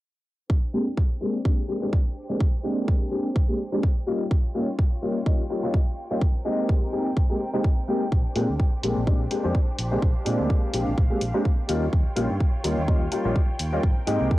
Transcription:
0.50 violin section D4 G4 C5 G5, kick
0.73 grand piano G#3 A#3 C4 D4 G4
0.97 kick
1.21 grand piano G#3 A#3 C4 D4 G4
1.45 grand piano G#3 A#3 D4 G4, kick
1.68 grand piano G#3 A#3 C4 D4 G4
1.81 grand piano G#3 A#3 C4 D4 G4
1.93 kick
2.29 grand piano G#3 A#3 C4 D4 G4
2.40 kick
2.63 grand piano G#3 A#3 C4 D4 G4
2.88 kick
3.11 grand piano G#3 A#3 C4 D4 G4
3.36 kick
3.48 grand piano G#3 A#3 C4 D4 G4
3.72 grand piano G#3 A#3 C4 D4 G4
3.83 kick
4.07 grand piano G3 A#3 C#4 D#4 F4, violin section F4 C#5 G5
4.31 kick
4.54 grand piano G3 A#3 C#4 D#4 F4
4.79 kick
5.02 grand piano G3 A#3 C#4 D#4 F4
5.26 grand piano G3 A#3 C#4 D#4 F4, kick
5.50 grand piano G3 A#3 C#4 D#4 F4
5.63 grand piano G3 A#3 C#4 D#4 F4
5.74 kick
6.11 grand piano G3 A#3 C#4 D#4 F4
6.21 violin section C4 A#4, kick
6.45 grand piano G#3 A#3 C4 D#4 G4
6.69 kick
6.92 grand piano G#3 A#3 C4 D#4 G4
7.17 kick
7.29 grand piano G#3 A#3 C4 D#4 G4
7.53 grand piano G#3 A#3 C4 D#4 G4
7.64 kick
7.88 grand piano G#3 A#3 C4 D#4 G4
8.12 fingered electric bass A#1, violin section D4 G4 C5, kick
8.35 fingered electric bass A#2, grand piano G#3 A#3 C4 D4 G4, open hi-hat
8.49 fingered electric bass D2
8.60 kick
8.83 fingered electric bass A#1, grand piano G#3 A#3 C4 D4 G4, open hi-hat
8.97 fingered electric bass A#1
9.06 grand piano G#3 A#3 C4 D4 G4, kick
9.30 grand piano G#3 A#3 C4 D4 G4, open hi-hat
9.44 fingered electric bass F2, grand piano G#3 A#3 C4 D4 G4
9.55 kick
9.79 fingered electric bass A#1, open hi-hat
9.91 grand piano G#3 A#3 C4 D4 G4
10.02 fingered electric bass A#1, violin section F5, kick
10.25 fingered electric bass A#2, grand piano G#3 A#3 C4 D4 G4, open hi-hat
10.39 fingered electric bass D2
10.50 kick
10.73 fingered electric bass A#1, grand piano G#3 A#3 C4 D4 G4, open hi-hat
10.87 fingered electric bass A#1
10.98 fingered electric bass A#1, kick
11.10 grand piano G#3 A#3 C4 D4 G4
11.21 fingered electric bass A#1, open hi-hat
11.34 grand piano G#3 A#3 C4 D4 G4
11.45 kick
11.68 fingered electric bass D#2, grand piano G3 A#3 C#4 D#4 F4, violin section F4 C#5 G5, open hi-hat
11.93 fingered electric bass D#2, kick
12.16 fingered electric bass A#1, grand piano G3 A#3 C#4 D#4 F4, open hi-hat
12.30 fingered electric bass G2
12.40 kick
12.64 fingered electric bass D#2, grand piano G3 A#3 C#4 D#4 F4, open hi-hat
12.78 fingered electric bass D#2
12.88 grand piano G3 A#3 C#4 D#4 F4, kick
13.12 grand piano G3 A#3 C#4 D#4 F4, open hi-hat
13.25 fingered electric bass A#1, grand piano G3 A#3 C#4 D#4 F4
13.36 kick
13.59 fingered electric bass D#2, open hi-hat
13.72 grand piano G3 A#3 C#4 D#4 F4
13.83 fingered electric bass G#1, violin section C4 A#4, kick
14.07 fingered electric bass G#2, grand piano G#3 A#3 C4 D#4 G4, open hi-hat
14.20 fingered electric bass C2
14.31 kick

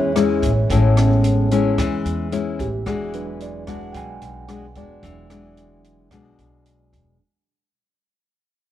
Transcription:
Already playing: upright bass E2, nylon-string guitar E3 G#3 C#4 E4, tine electric piano G#3 B3 C#4 E4 G#4 C#5
0.16 nylon-string guitar G#3 C#4 E4, cross-stick, closed hi-hat
0.42 upright bass A1, kick, closed hi-hat
0.70 upright bass A1, nylon-string guitar A2 G#3 C#4 E4, kick, closed hi-hat
0.97 tine electric piano G#3 B3 C#4, cross-stick, closed hi-hat
1.24 closed hi-hat
1.51 nylon-string guitar G#3 C#4 E4, closed hi-hat
1.78 upright bass E2, nylon-string guitar E3, kick, cross-stick, closed hi-hat
2.05 upright bass E2, closed hi-hat
2.32 nylon-string guitar G#3 C#4 E4, closed hi-hat
2.59 upright bass A1, tine electric piano G4, kick, closed hi-hat
2.86 upright bass E1, nylon-string guitar E3 G#3 D4 F#4, tine electric piano G#4, kick, cross-stick, closed hi-hat
3.14 tine electric piano F#3 G#3 D4 B4, closed hi-hat
3.40 tine electric piano D5, closed hi-hat
3.67 nylon-string guitar G#3 D4 F#4, tine electric piano F#5, kick, cross-stick, closed hi-hat
3.92 upright bass B1, nylon-string guitar B2, tine electric piano G5, kick, closed hi-hat
3.97 tine electric piano G#5
4.22 upright bass B1, closed hi-hat
4.48 nylon-string guitar G#3 D4 F#4, cross-stick, closed hi-hat
4.75 upright bass E1, nylon-string guitar G#3 D4 F#4, tine electric piano D5, kick, closed hi-hat
5.03 upright bass E1, nylon-string guitar E3, tine electric piano F#3 G#3 D4, kick, closed hi-hat
5.30 nylon-string guitar G#3 D4 F#4, cross-stick, closed hi-hat
5.57 closed hi-hat
5.84 closed hi-hat
6.11 upright bass B1, nylon-string guitar B2 G#3 D4 F#4, kick, cross-stick, closed hi-hat
6.39 upright bass B1, closed hi-hat
6.66 closed hi-hat
6.93 upright bass E1, kick, closed hi-hat

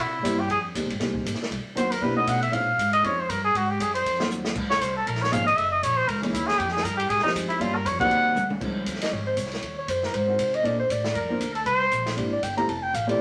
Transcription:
0.00 upright bass C3, trumpet E4
0.22 upright bass G2, grand piano G3 A#3 C4 E4 G4, kick, hi-hat pedal, ride
0.40 trumpet G4
0.49 upright bass F2, trumpet G#4, kick, ride
0.74 upright bass D#2, grand piano G#3 A#3 C4 D#4 G4, kick, hi-hat pedal, ride
0.83 upright bass C2
0.90 upright bass G#1, ride
1.00 upright bass C2, grand piano G#3 A#3 C4 D#4 G4, kick, snare, ride
1.15 kick
1.26 upright bass G#1, kick, hi-hat pedal, ride
1.34 snare
1.42 snare
1.51 upright bass C2, kick, ride
1.65 muted upright bass stroke
1.75 upright bass D#2, grand piano F#3 A#3 C4 D#4 F#4, trumpet C5, kick, hi-hat pedal, ride
1.91 trumpet A#4, ride
2.01 upright bass B1, grand piano A#3 C4 D4 E4 G4, trumpet B4, kick
2.16 grand piano A3 B3 C#4 D#4 F#4, trumpet D#5
2.27 upright bass B2, trumpet F#5, kick, hi-hat pedal, ride
2.42 trumpet E5, ride
2.51 upright bass A#2, grand piano G#3 C4 C#4 D#4 F4, trumpet F5, kick, ride
2.78 upright bass G#2, kick, hi-hat pedal, ride
2.93 trumpet D#5, ride
3.03 upright bass F2, grand piano G#3 C4 C#4 D#4 F4, trumpet C#5, kick, ride
3.20 trumpet C5
3.29 upright bass G2, trumpet A#4, kick, hi-hat pedal, ride
3.45 trumpet G#4
3.54 upright bass G#2, trumpet F#4, kick, ride
3.71 trumpet G4
3.80 upright bass F#2, trumpet G#4, kick, hi-hat pedal, ride
3.95 trumpet C5, ride
4.05 upright bass F2, kick, ride
4.19 grand piano F#3 A#3 C4 D#4 F4, snare
4.29 upright bass D#2, hi-hat pedal
4.45 snare
4.55 upright bass C#2, kick, crash
4.70 trumpet C#5, snare
4.81 upright bass C2, trumpet C5, kick, hi-hat pedal, ride
4.96 trumpet A4
5.06 upright bass A#1, trumpet A#4, kick, ride
5.15 snare
5.22 trumpet C#5, snare
5.31 upright bass G#1, grand piano F3 A#3 C#4 D#4 G#4, trumpet F5, kick, hi-hat pedal, ride
5.46 trumpet D#5, ride
5.57 upright bass F#1, trumpet E5, kick, ride
5.71 trumpet D#5
5.82 upright bass A#1, trumpet C#5, kick, hi-hat pedal, ride
5.97 trumpet C5
6.08 upright bass C#2, trumpet A#4, kick, ride
6.22 grand piano E3 A#3 C#4 D#4 G#4, trumpet C#4, ride
6.32 upright bass D#2, trumpet E4, kick, hi-hat pedal, ride
6.47 trumpet G#4, snare
6.58 upright bass F2, trumpet G4, kick, ride
6.68 trumpet G#4, snare
6.77 snare
6.83 upright bass G2, trumpet A#4, kick, hi-hat pedal, ride
6.97 trumpet G4, ride
7.09 upright bass G#2, trumpet G#4, kick, ride
7.19 snare
7.23 grand piano F3 G#3 C4 D#4 G4, trumpet D#4, muted upright bass stroke, snare
7.35 upright bass F2, kick, hi-hat pedal, ride
7.48 trumpet E4, muted upright bass stroke, ride
7.59 upright bass G2, grand piano G3 A#3 C#4 F4 G4, trumpet F4, kick, ride
7.75 trumpet A#4
7.85 upright bass F2, trumpet C#5, kick, hi-hat pedal, ride
7.99 grand piano G3 A#3 C4 D#4 F#4, trumpet F#5, kick, ride
8.10 upright bass D#2, kick, ride
8.35 upright bass D2, hi-hat pedal, high tom
8.50 high tom
8.60 upright bass C#2, grand piano F3 C4 C#4 D#4 G#4, kick, crash
8.86 upright bass D#2, kick, hi-hat pedal, ride
8.95 snare
9.01 soprano saxophone D#5, snare, ride
9.12 upright bass G#1, soprano saxophone C#5, kick
9.27 soprano saxophone C5
9.37 upright bass C2, soprano saxophone C#5, kick, hi-hat pedal, ride
9.46 snare
9.52 snare, ride
9.62 upright bass D#2, kick, ride
9.79 soprano saxophone C#5
9.88 upright bass F#2, soprano saxophone C5, kick, hi-hat pedal, ride
10.03 soprano saxophone A#4, snare
10.13 upright bass G#2, soprano saxophone C5, kick, ride
10.27 grand piano G#3 C4 D#4 F#4 A#4
10.38 upright bass C3, kick, hi-hat pedal, ride
10.54 soprano saxophone D#5, ride
10.63 upright bass A#2, grand piano A#3 C4 D4 F4 A4, soprano saxophone D5, kick, ride
10.79 soprano saxophone C5
10.89 upright bass A2, soprano saxophone D5, kick, hi-hat pedal, ride
11.04 snare
11.15 upright bass F2, trumpet A#4, kick, ride
11.29 grand piano A#3 C4 D4 F4 C5
11.40 upright bass D2, kick, hi-hat pedal, ride
11.55 trumpet A4, ride
11.66 upright bass C2, trumpet C5, kick, ride
11.91 upright bass A#1, kick, hi-hat pedal, ride
12.06 snare, ride
12.16 upright bass G#1, grand piano A#3 C4 D4 E4 G4, kick, ride
12.33 soprano saxophone D5
12.42 upright bass G1, soprano saxophone G5, kick, hi-hat pedal, ride
12.57 grand piano A3 C4 E4 F4 G4, soprano saxophone A#5, ride
12.68 upright bass F1, soprano saxophone A5, kick, ride
12.82 soprano saxophone G5
12.94 upright bass A1, soprano saxophone F5, kick, hi-hat pedal, ride
13.07 grand piano A3 C4 E4 F4 G4, soprano saxophone D5, ride

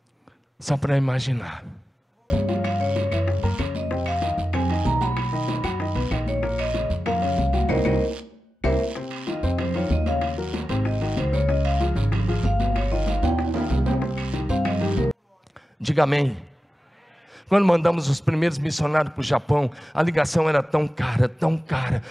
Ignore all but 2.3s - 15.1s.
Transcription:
Already playing: grand piano C#3 C#4 C#5, vibraphone C#5
2.32 upright bass G2, high bongo, low bongo, high conga, low timbale, short guiro
2.48 grand piano F3 F4 F5, high bongo, high conga, high timbale, short guiro
2.64 vibraphone F5, high bongo, high conga, high timbale, long guiro, claves
2.80 grand piano C#3 C#4 C#5, vibraphone C#5, high conga
2.96 high bongo, high conga, high timbale, short guiro
3.11 upright bass F#2, grand piano E3 E4 E5, high bongo, high conga, high timbale, short guiro, claves
3.27 grand piano C#3 C#4 C#5, high bongo, high conga, long guiro
3.43 upright bass F#2, grand piano A#3 A#4 A#5, high bongo, high conga, high timbale
3.58 upright bass F2, grand piano C#3 C#4 C#5, high bongo, low bongo, high conga, high timbale, short guiro, claves
3.75 vibraphone D#5, high bongo, high conga, short guiro
3.91 grand piano C3 C4 C5, high bongo, high conga, long guiro
4.06 vibraphone F5, high conga, high timbale, claves
4.22 grand piano D#3 D#4 D#5, high bongo, high conga, high timbale, short guiro
4.38 upright bass F2, high bongo, high conga, short guiro
4.53 grand piano C3 C4 C5, vibraphone G#5, high bongo, high conga, low conga, high timbale, long guiro, claves
4.69 grand piano D#3 D#4 D#5, high bongo, high conga, high timbale
4.85 upright bass B1, vibraphone A#5, high bongo, low bongo, high conga, low timbale, short guiro
5.01 grand piano F#3 F#4 F#5, vibraphone B5, high bongo, high conga, high timbale, short guiro
5.17 high bongo, high conga, high timbale, long guiro, claves
5.32 grand piano D#3 D#4 D#5, high conga
5.48 high bongo, high conga, high timbale, short guiro
5.64 upright bass F#2, grand piano F#3 F#4 F#5, high bongo, high conga, high timbale, short guiro, claves
5.80 grand piano D#3 D#4 D#5, high bongo, high conga, long guiro
5.95 upright bass B1, grand piano B3 B4 B5, high bongo, high conga, high timbale
6.11 upright bass A#1, grand piano D#3 D#4 D#5, high bongo, low bongo, high timbale, short guiro, claves
6.26 vibraphone C#5, high bongo, high conga, short guiro
6.42 grand piano A#2 A#3 A#4, high bongo, high conga, long guiro
6.58 vibraphone D#5, high conga, high timbale, claves
6.74 grand piano C#3 C#4 C#5, high bongo, high conga, high timbale, short guiro
6.90 upright bass F2, high bongo, high conga, short guiro
7.06 grand piano A#2 A#3 A#4, vibraphone F5, high bongo, high conga, low conga, high timbale, long guiro, claves
7.22 grand piano C#3 C#4 C#5, high bongo, high conga, low conga, high timbale
7.37 upright bass C2, high bongo, low bongo, high conga, short guiro
7.53 grand piano F#3 F#4 F#5, high bongo, high conga, high timbale, short guiro
7.69 upright bass C2, grand piano C4 D#4 F#4, vibraphone A#4 C5 D#5, high bongo, high conga, high timbale, long guiro, claves
7.84 upright bass C2, grand piano C4 D#4 F#4, vibraphone A#4 C5 D#5, high bongo, high conga, high timbale, long guiro, claves
8.64 upright bass C2, grand piano C4 E4 G4, vibraphone A#4 C5 E5, high bongo, high conga, high timbale, long guiro, claves
8.95 grand piano C3 C4 C5, high bongo, long guiro
9.11 high conga, high timbale
9.27 grand piano D#3 D#4 F4, vibraphone D#5, high bongo, high conga, high timbale, short guiro
9.43 upright bass F2, grand piano C3 C4 C5, high bongo, high conga, short guiro
9.58 vibraphone C5, high bongo, high conga, low conga, high timbale, long guiro
9.74 grand piano D#3 D#4 F4, vibraphone C#5, high bongo, high conga, low conga, high timbale
9.90 upright bass D#2, vibraphone D#5, high bongo, low bongo, high conga, short guiro
10.06 grand piano C#3 C#4 C#5, vibraphone F5, high bongo, high conga, high timbale, short guiro
10.21 high bongo, high conga, high timbale, long guiro
10.38 grand piano F#3 F#4 A#4
10.53 high bongo, high conga, high timbale, short guiro
10.69 upright bass G#1, grand piano C3 C4 C5, high bongo, high conga, high timbale, short guiro
10.85 vibraphone D#5, high bongo, high conga, long guiro
11.01 grand piano D#3 D#4 F#4, high bongo, high conga, high timbale
11.17 upright bass C#2, vibraphone C5, high bongo, low bongo, high timbale, short guiro
11.32 grand piano C#3 C#4 C#5, vibraphone C#5, high bongo, high conga, short guiro
11.48 grand piano C#3 C#4 C#5, vibraphone D#5, high bongo, high conga, long guiro
11.65 vibraphone F5, high conga, high timbale
11.80 grand piano F3 F4 G#4, high bongo, high conga, high timbale, short guiro
11.95 upright bass G#1, grand piano C#3 C#4 C#5, high bongo, high conga, short guiro
12.12 high bongo, high conga, low conga, high timbale, long guiro
12.28 grand piano F3 F4 G#4, high bongo, high conga, high timbale
12.43 upright bass G1, vibraphone F5, high bongo, low bongo, high conga, short guiro
12.59 grand piano B2 B3 B4, high bongo, high conga, high timbale, short guiro
12.76 vibraphone C#5, high bongo, high conga, high timbale, long guiro
12.91 grand piano D#3 D#4 F4, vibraphone D#5, high conga
13.06 vibraphone F5, high bongo, high conga, high timbale, short guiro
13.22 upright bass D#2, grand piano B2 B3 B4, vibraphone G5, high bongo, high conga, high timbale, short guiro
13.39 high bongo, high conga, high timbale, long guiro
13.54 grand piano D#3 D#4 F4, high bongo, high conga, low timbale
13.70 upright bass C2, high bongo, low bongo, low timbale, short guiro
13.86 grand piano C3 C4 C5, high bongo, high conga, low timbale, short guiro
14.01 grand piano C3 C4 C5, high bongo, high conga, long guiro
14.17 high conga, high timbale, claves
14.33 grand piano D#3 D#4 G4, high bongo, high conga, high timbale, short guiro
14.49 upright bass G2, grand piano C3 C4 C5, vibraphone F5, high bongo, high conga, short guiro
14.65 vibraphone D#5, high bongo, high conga, low conga, high timbale, long guiro, claves
14.80 grand piano D#3 D#4 G4, vibraphone G4, high bongo, high conga, low conga, high timbale
14.96 upright bass C2, vibraphone A#4, high bongo, low bongo, high conga, low timbale, short guiro

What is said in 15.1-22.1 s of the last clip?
Diga amém. Quando mandamos os primeiros missionários para o Japão, a ligação era tão cara, tão cara.